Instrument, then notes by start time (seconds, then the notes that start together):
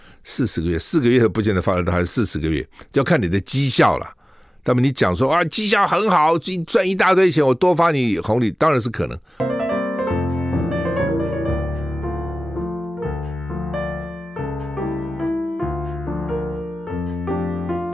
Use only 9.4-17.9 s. grand piano
Already playing: A#3 C4
9.40 C5
9.50 D5
9.59 E5
9.69 G3 A#3 C4 D5
9.99 C5
10.07 F1 F2 F3 A3 A4
10.11 C4
10.52 A0 A1 F3 A3 D4
10.71 D5
10.85 C5
10.96 A0 A1 G3 A3 E4 C#5
11.08 A#4
11.20 D5
11.32 C#5
11.45 D1 D2 D5
12.03 A3 F4
12.55 F3 A3 F4
12.97 A#4
13.02 D2 A4
13.49 F3 A3 F4
13.74 D5
14.36 C#2 A4
14.77 G3 A3 E4 G4
15.20 E4
15.60 D2 F4
16.07 F3 A3 D4
16.29 A#4
16.87 F2 A4
17.27 F3 A3 D4 G4
17.69 F4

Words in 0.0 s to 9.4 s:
四十个月，四个月不见得发得到，还是四十个月，要看你的绩效了。那么你讲说啊，绩效很好，赚一大堆钱，我多发你红利，当然是可能。